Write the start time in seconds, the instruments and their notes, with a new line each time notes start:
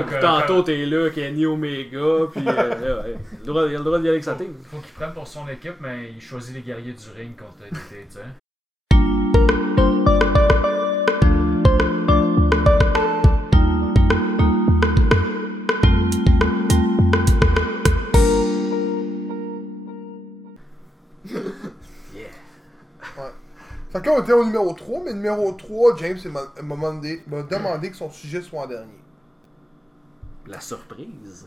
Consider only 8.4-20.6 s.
8.91 808-style bass G1, marimba G3 A#3 D4 F4, kick
9.34 808-style bass A#1, marimba G3 A#3 D4 F4, soft synth lead A#4, kick
9.49 cross-stick
9.77 808-style bass G1, marimba G3 A#3 D4 F4, soft synth lead C5
10.06 808-style bass G1, soft synth lead D5
10.21 cross-stick
10.35 soft synth lead D5, kick
10.50 808-style bass A1, cross-stick
10.64 soft synth lead D5
11.08 cross-stick
11.22 808-style bass D2, marimba F3 A3 D4 F4, kick
11.65 808-style bass C2, marimba F3 A3 D4 F4, soft synth lead C5, kick
11.80 cross-stick
12.08 808-style bass C2, marimba F3 A3 D4 F4, soft synth lead D5
12.37 808-style bass D2
12.52 cross-stick
12.66 soft synth lead D5, kick
12.80 808-style bass C2, kick, cross-stick
12.95 soft synth lead A4, cross-stick
13.24 808-style bass C2, kick
13.52 808-style bass D#2, marimba G3 A#3 D#4 F4, kick
13.96 808-style bass F2, marimba G3 A#3 D#4 F4, kick
14.10 cross-stick
14.39 808-style bass D2, marimba G3 A#3 D#4 F4
14.68 808-style bass D#2
14.83 cross-stick
14.97 kick
15.11 808-style bass F2, cross-stick
15.69 cross-stick
15.83 808-style bass F2, marimba G3 A3 C4 F4, kick
16.12 closed hi-hat
16.26 808-style bass D#2, marimba G3 A3 C4 F4, kick
16.41 cross-stick
16.70 808-style bass D#2, marimba G3 A3 C4 F4, closed hi-hat
16.99 808-style bass F2
17.13 cross-stick
17.27 kick, closed hi-hat
17.42 808-style bass D#2, kick, cross-stick
17.56 cross-stick
17.85 808-style bass D#2, kick, cross-stick, closed hi-hat
18.14 808-style bass G1, marimba G3 A#3 D4 F4, soft synth lead A#4, kick, crash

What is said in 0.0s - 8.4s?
Là. Puis tantôt, t'es là, Kenny Omega, puis. euh, ouais. il, a le droit, il a le droit d'y aller avec sa team. Faut qu'il prenne pour son équipe, mais il choisit les guerriers du ring contre les